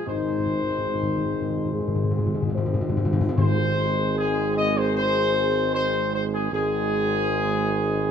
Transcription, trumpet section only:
0.06 2.51 C5 medium
3.38 4.13 C5 loud
4.17 4.54 G#4 medium
4.56 4.75 D#5 medium
4.76 4.94 C5 medium
4.96 5.70 C5 loud
5.75 6.11 C5 medium
6.15 6.23 C5 medium
6.34 6.51 G#4 medium
6.53 8.11 G#4 loud

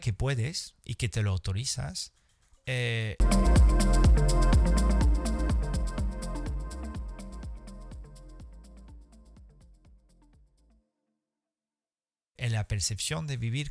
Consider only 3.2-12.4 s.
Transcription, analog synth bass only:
3.20 3.41 F1 loud
3.45 3.54 A1 medium
3.69 4.54 F1 medium
4.53 5.34 A1 loud
5.38 5.47 A1 medium
5.62 6.19 F1 medium
6.22 6.58 F1 medium
6.59 6.68 A1 medium
6.70 6.90 C2 medium
6.95 7.28 F1 loud
7.31 7.41 A1 medium
7.56 8.41 F1 medium
8.40 9.21 A1 loud
9.25 9.34 A1 medium
9.49 10.06 F1 medium
10.09 10.54 F1 medium
10.57 10.77 A1 medium

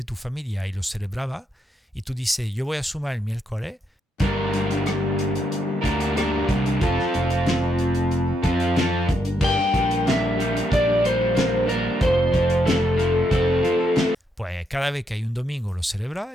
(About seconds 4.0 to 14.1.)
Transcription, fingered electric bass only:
4.20 5.37 G1 medium
5.83 6.42 D2 medium
6.49 6.78 C2 medium
6.81 6.96 F1 medium
7.15 8.31 F1 medium
8.43 9.10 F2 medium
9.09 9.38 G1 medium
9.41 9.56 G1 medium
9.74 10.61 A#1 medium
10.71 11.88 A#1 medium
12.01 12.30 F1 medium
12.34 13.21 F1 medium
13.31 13.60 F1 medium

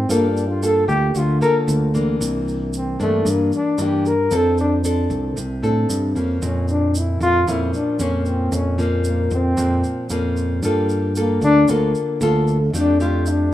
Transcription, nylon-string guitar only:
0.10 1.13 G3 medium
0.10 0.44 A#3 medium
0.10 0.44 F4 medium
0.10 0.44 A4 medium
0.63 1.37 A#3 medium
0.63 1.37 F4 medium
0.63 1.37 A4 medium
1.15 2.18 D3 medium
1.41 1.90 A#3 medium
1.41 1.90 F4 medium
1.41 1.90 A4 medium
1.94 2.95 E3 medium
1.94 2.96 A#3 medium
1.94 2.95 D4 medium
2.20 3.23 C3 medium
3.00 3.74 E3 medium
3.00 3.74 A#3 medium
3.00 3.75 D4 medium
3.26 4.28 G2 medium
3.79 4.12 E3 medium
3.79 4.12 A#3 medium
3.79 4.13 D4 medium
4.31 5.34 F3 medium
4.31 4.80 C4 medium
4.31 4.80 D4 medium
4.31 4.80 A4 medium
4.85 5.37 C4 soft
4.85 5.37 D4 medium
4.85 5.37 A4 medium
5.36 6.39 C3 medium
5.63 6.11 C4 medium
5.63 6.11 D4 medium
5.63 6.11 A4 medium
6.16 7.17 F3 medium
6.16 7.17 A#3 medium
6.16 7.17 C#4 medium
6.42 7.45 A#2 medium
7.47 8.50 A#2 medium
7.47 7.96 F3 medium
7.47 7.96 A#3 medium
7.47 7.96 C#4 medium
8.00 8.74 F3 medium
8.00 8.75 A#3 medium
8.00 8.75 C#4 medium
8.52 9.55 A#2 medium
8.78 9.53 F3 medium
8.78 9.54 A#3 medium
8.78 9.54 C#4 medium
9.57 10.60 A#2 medium
9.57 10.06 F3 medium
9.57 10.06 A#3 medium
10.11 10.59 F3 medium
10.11 10.59 A#3 medium
10.11 10.59 C#4 medium
10.64 11.66 G3 medium
10.64 11.12 A#3 medium
10.64 11.12 F4 medium
10.64 11.12 A4 medium
11.17 11.65 A#3 medium
11.17 11.65 F4 medium
11.17 11.65 A4 medium
11.70 12.72 D3 medium
11.70 12.18 A#3 medium
11.70 12.18 F4 medium
11.70 12.18 A4 medium
12.22 12.57 A#3 medium
12.22 12.57 F4 medium
12.22 12.57 A4 medium
12.74 13.53 F3 medium
12.74 12.96 A3 medium
12.74 12.96 D4 medium
12.74 12.97 G4 medium
13.00 13.53 A3 medium
13.00 13.53 D4 medium
13.00 13.53 G4 medium

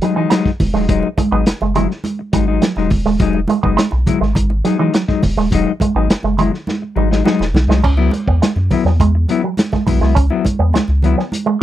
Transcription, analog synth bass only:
0.60 0.73 E1 loud
0.74 0.87 D#1 medium
0.89 1.02 E1 loud
1.32 1.45 G#1 medium
1.47 1.53 F#1 soft
1.62 1.87 F#1 medium
2.33 2.59 G#1 medium
2.77 2.90 E1 medium
2.91 3.04 E1 loud
3.06 3.19 D#1 loud
3.20 3.46 E1 medium
3.63 3.76 F#1 medium
3.93 4.05 B1 medium
4.21 4.34 G#1 medium
4.36 4.62 G#1 loud
5.23 5.36 E1 loud
5.37 5.50 D#1 loud
5.52 5.65 E1 loud
5.95 6.08 G#1 medium
6.09 6.15 F#1 medium
6.24 6.50 F#1 medium
6.96 7.22 G#1 medium
7.40 7.53 E1 medium
7.54 7.67 B1 loud
7.68 7.82 C2 loud
7.84 8.10 C#2 loud
8.28 8.40 E2 medium
8.56 8.69 F#2 medium
8.85 8.98 E2 medium
9.00 9.26 E2 loud
9.88 10.00 B1 loud
10.01 10.14 C2 medium
10.16 10.29 C#2 loud
10.59 10.72 E2 medium
10.74 10.80 C#2 soft
10.88 11.14 C#2 medium

